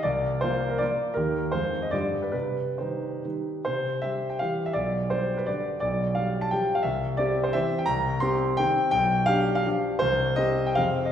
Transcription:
X:1
M:3/4
L:1/16
Q:1/4=166
K:Cm
V:1 name="Grand piano"
d4 c3 B d4 | B4 c3 e d3 =B | =B4 c4 z4 | [K:C] c4 e3 g f3 e |
d4 c3 B d4 | d4 f3 a g3 f | e4 d3 c e3 g | [K:Cm] b4 c'4 g4 |
g4 f3 f z4 | c4 e3 g f3 e |]
V:2 name="Grand piano" clef=bass
C,,4 [F,B,F]4 [F,B,F]4 | [E,,E,B,G]4 [F,,E,A,F]4 [G,,D,G,F]4 | C,4 [E,G,E]4 [E,G,E]4 | [K:C] C,4 [G,G]4 [E,G,G]4 |
B,,,4 [G,G]4 [D,G,G]4 | B,,,4 [G,G]4 [F,G,G]4 | C,,4 [CG]4 [E,CG]4 | [K:Cm] C,,4 [CG]4 [E,CG]4 |
=B,,,4 [DG]4 [F,DG]4 | C,,4 [CG]4 [F,,C,CA]4 |]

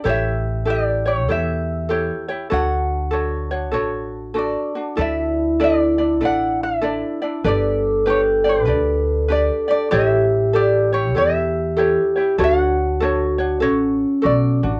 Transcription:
X:1
M:4/4
L:1/8
Q:"Swing" 1/4=97
K:D
V:1 name="Ukulele"
e2 d c e4 | f6 d2 | e2 d2 f e2 z | d2 c B3 d d |
e2 d c e4 | f6 d2 |]
V:2 name="Ukulele"
[EGAc]2 [EGA] [EGc] [EGAc]2 [EGAc] [EGc] | [DFAc]2 [DFAc] [DFc] [DFAc]2 [DFA] [DF] | [DEAd]2 [DEAd] [DEd] [DEAd]2 [DEAd] [DEd] | [DGBd]2 [DGB] [DGd] [DGBd]2 [DGBd] [DGd] |
[EGAc]2 [EGA] [EGc] [EGAc]2 [EGAc] [EGc] | [DFAc]2 [DFAc] [DFc] [FAc]2 [FA] [DF] |]
V:3 name="Vibraphone"
z8 | z8 | E8 | A8 |
G6 G2 | F4 C3 z |]
V:4 name="Upright bass" clef=bass
A,,,4 E,,4 | D,,4 A,,,4 | D,,4 A,,,4 | G,,,4 D,,4 |
A,,,4 E,,4 | D,,4 A,,,2 B,,, A,,, |]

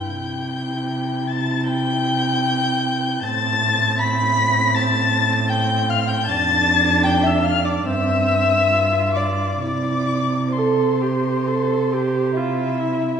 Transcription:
X:1
M:4/4
L:1/16
Q:1/4=75
K:C
V:1 name="Violin"
g'6 a'2 g'8 | a'4 b'4 a'4 g'2 f' g' | a'4 g' e' f' d' e'6 d'2 | d'4 c'8 e4 |]
V:2 name="Violin"
g6 a2 g8 | a4 b4 a4 g2 f g | a4 g e f d e6 d2 | d4 c8 E4 |]
V:3 name="Viola"
E16 | C16 | D8 C4 F4 | E4 A2 G2 A2 G2 F2 E2 |]
V:4 name="Cello" clef=bass
C,16 | A,,16 | F,,8 G,,8 | C,12- C,3 z |]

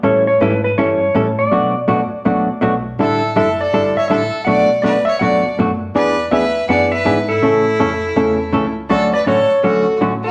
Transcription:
X:1
M:4/4
L:1/16
Q:"Swing" 1/4=163
K:Amix
V:1 name="Electric slide guitar"
c2 c2 B2 B2 c6 d2- | d12 z4 | e4 e2 d4 e2 e4 | f4 d2 e2 f4 z4 |
d4 e4 f2 e4 A2- | A12- A2 z2 | d2 d2 c4 A4 z2 B2 |]
V:2 name="Fiddle"
z16 | z16 | A4 A2 A4 c2 A4 | d4 B2 c2 d4 z4 |
B4 B4 d2 B4 E2- | E12- E2 z2 | A2 B2 A4 F4 z2 G2 |]
V:3 name="Hollow-body jazz guitar"
[E,G,CEA]2 z2 [E,G,CEA] z3 [E,G,CEA]2 z2 [E,G,CEA] z3 | [B,,F,A,DF]2 z2 [B,,F,A,DF] z3 [B,,F,A,DF]2 z2 [B,,F,A,DF] z3 | [D,G,DEA]2 z2 [D,G,DEA] z3 [D,G,DEA]2 z2 [D,G,DEA] z3 | [B,,F,A,DF]2 z2 [B,,F,A,DF] z3 [B,,F,A,DF]2 z2 [B,,F,A,DF] z3 |
[E,B,D^G]2 z2 [E,B,DG] z3 [E,B,DG]2 z2 [E,B,DG] z3 | [C,E,A,CA]2 z2 [C,E,A,CA] z3 [C,E,A,CA]2 z2 [C,E,A,CA] z3 | [D,F,A,CF]2 z2 [D,F,A,CF] z3 [D,F,A,CF]2 z2 [D,F,A,CF] z3 |]
V:4 name="Upright bass" clef=bass
A,,4 ^G,,4 =G,,4 A,,4 | B,,4 F,,2 z2 D,,4 B,,,4 | A,,,4 F,,,4 G,,,2 z2 A,,,2 z2 | B,,,4 C,,4 D,,4 F,,4 |
E,,4 D,,4 F,,4 ^G,,4 | A,,4 =F,,4 E,,4 C,,4 | D,,4 A,,,2 z2 C,,4 A,,,4 |]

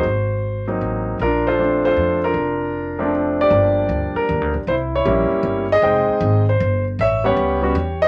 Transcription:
X:1
M:3/4
L:1/8
Q:"Swing" 1/4=156
K:Bb
V:1 name="Grand piano"
[^Fc]3 z3 | [DFB] [FAc]2 [FAc]2 [DFB]- | [DFB]4 z [Gd]- | [K:Cm] [Gd]3 B2 z |
[=Ec] [E_d]4 [A_e]- | [Ae]3 c2 z | [^c=e] [Gc]4 [=c_e] |]
V:2 name="Grand piano"
z3 [_G,B,CE]3 | z2 [F,A,CD]3 z | z3 [F,A,CD]3 | [K:Cm] [F,G,B,D]4- [F,G,B,D] z |
z2 [G,B,_D=E]3 z | [A,CEg]3 z3 | z [G,=B,^C^f]2 [G,B,C^F] z2 |]
V:3 name="Upright bass" clef=bass
_A,,,4 =A,,,2 | B,,,4 F,,2 | F,,,6 | [K:Cm] G,,,2 D,, z (3E,, D,, B,,, |
C,,2 B,,, z G,,,2 | F,,, z A,,,2 G,,,2 | =A,,,2 ^C,,2 =E,,2 |]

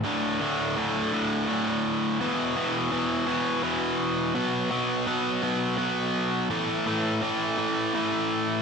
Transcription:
X:1
M:6/8
L:1/8
Q:3/8=56
K:D
V:1 name="Overdriven electric guitar" clef=bass
[D,,A,,D,] [D,,A,,D,] [D,,A,,D,] [D,,A,,D,] [D,,A,,D,]2 | [E,,B,,E,] [E,,B,,E,] [E,,B,,E,] [E,,B,,E,] [E,,B,,E,]2 | [B,,F,B,] [B,,F,B,] [B,,F,B,] [B,,F,B,] [B,,F,B,]2 | [A,,E,A,] [A,,E,A,] [A,,E,A,] [A,,E,A,] [A,,E,A,]2 |]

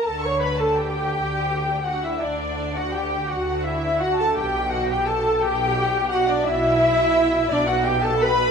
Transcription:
X:1
M:12/8
L:1/16
Q:3/8=57
K:D
V:1 name="Violin section"
a c' b a g6 f e d3 f g2 f2 e2 f a | g2 f g a2 g4 f d e6 d f g a b2 |]
V:2 name="Violin section"
a c' b a g6 f e d3 f g2 f2 e2 f a | g2 f g a2 g4 f d e6 d f g a b2 |]
V:3 name="Viola section"
A c B A G6 F E D3 F G2 F2 E2 F A | G2 F G A2 G4 F D E6 D F G A B2 |]
V:4 name="Cello section" clef=bass
D,6 D,6 D,6 D,6 | B,,6 B,,6 B,,6 B,,6 |]
V:5 name="Double bass section" clef=bass
D,,6 D,,6 D,,6 D,,6 | B,,,6 B,,,6 B,,,6 B,,,6 |]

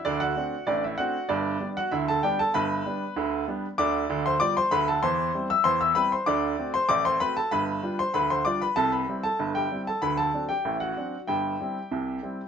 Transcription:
X:1
M:2/4
L:1/16
Q:1/4=96
K:G
V:1 name="Upright piano"
[Dd] [Ff]3 [Dd] [Ee] [Ff]2 | [Dd]3 [Ff] [Ee] [Aa] [Gg] [Aa] | [Bb]6 z2 | [K:C] [dd']3 [cc'] [dd'] [cc'] [Bb] [Aa] |
[cc']3 [ee'] [cc'] [ee'] [Bb] [cc'] | [dd']3 [cc'] [dd'] [cc'] [Bb] [Aa] | [Bb]3 [cc'] [Bb] [cc'] [dd'] [Bb] | [Aa] [Bb]2 [Aa]2 [Gg]2 [Aa] |
[Bb] [Aa]2 [Gg]2 [^F^f]3 | [Gg]8 |]
V:2 name="Upright piano" clef=bass
[D,,D,]2 [A,CD]2 [A,,,A,,]2 [A,CD]2 | [G,,,G,,]2 [G,B,D]2 [D,,D,]2 [G,B,D]2 | [G,,,G,,]2 [G,B,D]2 [D,,D,]2 [G,B,D]2 | [K:C] [D,,D,]2 [D,,D,]2 [G,B,F]2 [D,,D,]2 |
[E,,E,]2 [G,CE]2 [E,,E,]2 [G,CE]2 | [D,,D,]2 [A,C^F]2 [A,,,A,,]2 [A,CF]2 | [G,,,G,,]2 [G,DF]2 [D,,D,]2 [G,DF]2 | [C,,C,]2 [G,CE]2 [G,,,G,,]2 [G,CE]2 |
[D,,D,]2 [^F,CD]2 [A,,,A,,]2 [F,CD]2 | [G,,,G,,]2 [G,CE]2 [C,,C,]2 [G,CE]2 |]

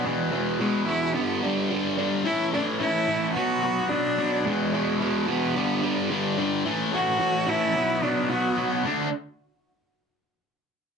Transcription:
X:1
M:4/4
L:1/8
Q:1/4=109
K:D
V:1 name="Cello"
z2 ^G, E B, =G,2 z | E D E2 F2 D2 | ^G,3 B,3 z2 | z F2 E2 D F z |
z8 |]
V:2 name="Overdriven electric guitar" clef=bass
[E,,B,,E,] [E,,B,,E,] [E,,B,,E,] [E,,B,,E,] [G,,D,G,] [G,,D,G,] [G,,D,G,] [G,,D,G,] | [A,,E,A,] [A,,E,A,] [A,,E,A,] [A,,E,A,] [B,,F,B,] [B,,F,B,] [B,,F,B,] [B,,F,B,] | [E,,B,,E,] [E,,B,,E,] [E,,B,,E,] [E,,B,,E,] [G,,D,G,] [G,,D,G,] [G,,D,G,] [G,,D,G,] | [A,,E,A,] [A,,E,A,] [A,,E,A,] [A,,E,A,] [B,,F,B,] [B,,F,B,] [B,,F,B,] [B,,F,B,] |
[D,A,D] z6 z |]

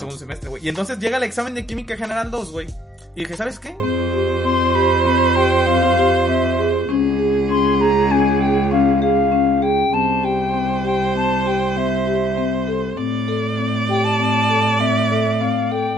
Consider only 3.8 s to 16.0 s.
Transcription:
X:1
M:5/4
L:1/16
Q:1/4=98
K:C
V:1 name="Flute"
z4 c'2 b2 b2 g2 f4 e3 z | z4 c'2 _b2 _a2 g2 f2 f4 g2 | a2 g4 g2 a2 g2 e6 z2 | z6 g a a4 e2 e2 f2 g2 |]
V:2 name="Viola"
c16- c4 | _A16- A2 z2 | c16- c4 | d16- d4 |]
V:3 name="Marimba"
C2 G2 C2 G2 C2 G2 C2 G2 C2 _A2 | _D2 _A2 D2 A2 D2 A2 D2 A2 D2 A2 | C2 G2 C2 G2 C2 G2 C2 G2 C2 A2 | C2 A2 C2 G2 C2 A2 C2 A2 C2 A2 |]
V:4 name="Cello" clef=bass
F,,16- F,,4 | _D,,16- D,,4 | C,,16- C,,4 | A,,16- A,,4 |]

